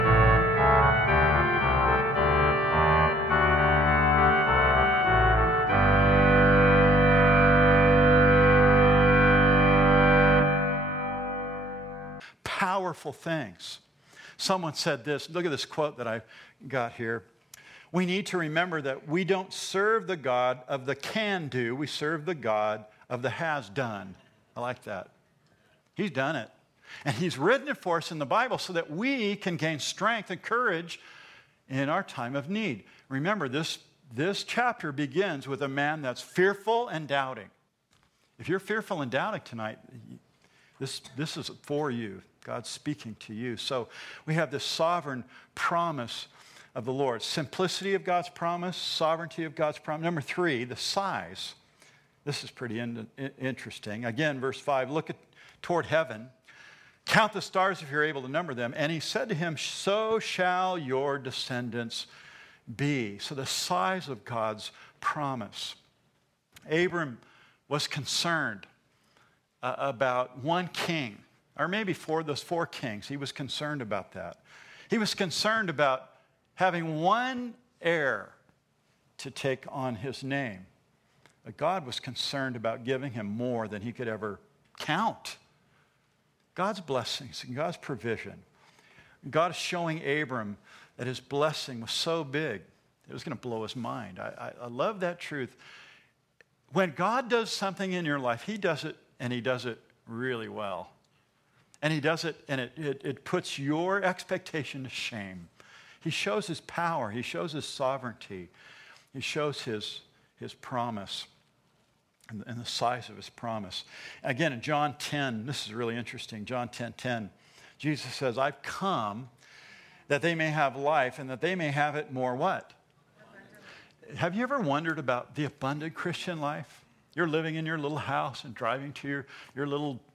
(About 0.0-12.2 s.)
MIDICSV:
0, 0, Header, 1, 2, 480
1, 0, Start_track
1, 0, Tempo, 1063830
1, 488, Time_signature, 4, 2, 24, 8
1, 973, Tempo, 1145038
1, 1933, Tempo, 1237113
1, 3853, Tempo, 1260504
1, 4921, End_track
2, 0, Start_track
2, 0, Title_t, "Pipe organ"
2, 0, Program_c, 0, 19
2, 0, Note_on_c, 0, 69, 89
2, 17, Note_on_c, 0, 33, 87
2, 19, Note_on_c, 0, 45, 83
2, 20, Note_on_c, 0, 73, 98
2, 162, Note_off_c, 0, 33, 0
2, 164, Note_off_c, 0, 45, 0
2, 164, Note_off_c, 0, 73, 0
2, 251, Note_on_c, 0, 49, 85
2, 252, Note_on_c, 0, 37, 82
2, 253, Note_on_c, 0, 76, 91
2, 354, Note_off_c, 0, 76, 0
2, 361, Note_off_c, 0, 69, 0
2, 365, Note_on_c, 0, 78, 94
2, 399, Note_off_c, 0, 37, 0
2, 399, Note_off_c, 0, 49, 0
2, 470, Note_off_c, 0, 78, 0
2, 481, Note_on_c, 0, 67, 99
2, 482, Note_on_c, 0, 50, 92
2, 483, Note_on_c, 0, 38, 93
2, 484, Note_on_c, 0, 79, 90
2, 588, Note_off_c, 0, 67, 0
2, 604, Note_on_c, 0, 65, 81
2, 633, Note_off_c, 0, 50, 0
2, 634, Note_off_c, 0, 38, 0
2, 709, Note_off_c, 0, 65, 0
2, 722, Note_on_c, 0, 36, 84
2, 722, Note_on_c, 0, 48, 82
2, 722, Note_on_c, 0, 67, 85
2, 830, Note_off_c, 0, 67, 0
2, 840, Note_on_c, 0, 69, 77
2, 876, Note_off_c, 0, 36, 0
2, 876, Note_off_c, 0, 48, 0
2, 903, Note_off_c, 0, 79, 0
2, 951, Note_off_c, 0, 69, 0
2, 969, Note_on_c, 0, 74, 81
2, 970, Note_on_c, 0, 38, 80
2, 970, Note_on_c, 0, 50, 85
2, 973, Note_on_c, 0, 67, 86
2, 1116, Note_off_c, 0, 38, 0
2, 1116, Note_off_c, 0, 50, 0
2, 1204, Note_on_c, 0, 39, 83
2, 1204, Note_on_c, 0, 51, 81
2, 1352, Note_off_c, 0, 51, 0
2, 1353, Note_off_c, 0, 39, 0
2, 1376, Note_off_c, 0, 74, 0
2, 1378, Note_off_c, 0, 67, 0
2, 1448, Note_on_c, 0, 38, 88
2, 1448, Note_on_c, 0, 78, 78
2, 1449, Note_on_c, 0, 50, 84
2, 1449, Note_on_c, 0, 66, 86
2, 1551, Note_off_c, 0, 66, 0
2, 1564, Note_on_c, 0, 67, 74
2, 1669, Note_off_c, 0, 67, 0
2, 1688, Note_on_c, 0, 69, 80
2, 1792, Note_off_c, 0, 69, 0
2, 1815, Note_on_c, 0, 67, 84
2, 1866, Note_off_c, 0, 38, 0
2, 1867, Note_off_c, 0, 50, 0
2, 1919, Note_off_c, 0, 67, 0
2, 1935, Note_on_c, 0, 36, 85
2, 1935, Note_on_c, 0, 48, 81
2, 1936, Note_on_c, 0, 69, 80
2, 2034, Note_off_c, 0, 69, 0
2, 2053, Note_on_c, 0, 67, 74
2, 2079, Note_off_c, 0, 36, 0
2, 2079, Note_off_c, 0, 48, 0
2, 2153, Note_off_c, 0, 67, 0
2, 2167, Note_on_c, 0, 66, 80
2, 2168, Note_on_c, 0, 33, 76
2, 2168, Note_on_c, 0, 45, 79
2, 2269, Note_off_c, 0, 66, 0
2, 2278, Note_off_c, 0, 78, 0
2, 2290, Note_on_c, 0, 69, 81
2, 2316, Note_off_c, 0, 33, 0
2, 2316, Note_off_c, 0, 45, 0
2, 2391, Note_off_c, 0, 69, 0
2, 2414, Note_on_c, 0, 71, 85
2, 2414, Note_on_c, 0, 79, 80
2, 2415, Note_on_c, 0, 31, 85
2, 2415, Note_on_c, 0, 43, 83
2, 2425, Note_on_c, 0, 55, 75
2, 2426, Note_on_c, 0, 59, 76
2, 4231, Note_off_c, 0, 71, 0
2, 4231, Note_off_c, 0, 79, 0
2, 4232, Note_off_c, 0, 31, 0
2, 4232, Note_off_c, 0, 43, 0
2, 4242, Note_off_c, 0, 55, 0
2, 4243, Note_off_c, 0, 59, 0
2, 4921, End_track
0, 0, End_of_file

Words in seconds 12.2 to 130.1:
powerful things. Someone said this look at this quote that I got here we need to remember that we don't serve the God of the can do, we serve the God of the has done. I like that. He's done it. And He's written it for us in the Bible so that we can gain strength and courage in our time of need. Remember, this, this chapter begins with a man that's fearful and doubting. If you're fearful and doubting tonight, this, this is for you. God's speaking to you. So we have this sovereign promise of the Lord simplicity of God's promise, sovereignty of God's promise. Number three, the size. This is pretty in, in, interesting. Again, verse 5 look at, toward heaven, count the stars if you're able to number them. And he said to him, So shall your descendants be. So the size of God's promise. Abram was concerned uh, about one king, or maybe four, those four kings. He was concerned about that. He was concerned about having one heir to take on his name. But God was concerned about giving him more than he could ever count. God's blessings and God's provision. God is showing Abram that his blessing was so big, it was going to blow his mind. I, I, I love that truth. When God does something in your life, he does it and he does it really well. And he does it and it, it, it puts your expectation to shame. He shows his power, he shows his sovereignty, he shows his, his promise and, and the size of his promise. Again, in John 10, this is really interesting. John 10 10, Jesus says, I've come that they may have life and that they may have it more what? Have you ever wondered about the abundant Christian life? You're living in your little house and driving to your, your little,